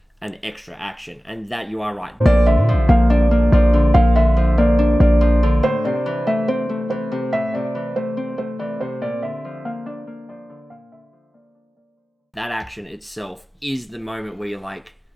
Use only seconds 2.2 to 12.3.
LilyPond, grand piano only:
\new Staff \with { instrumentName = "Grand piano" } { \time 4/4 \key a \phrygian \tempo 4 = 142 d''8 e''4 f''8 d''4 d''4 | f''8 e''4 d''4 d''4. | c''8 d''4 e''8 c''4 c''4 | e''8 d''4 c''4 c''8 d''8 c''8 |
d''8 e''4 f''8 d''4 d''4 | f''8 e''4 d''4 d''4. | }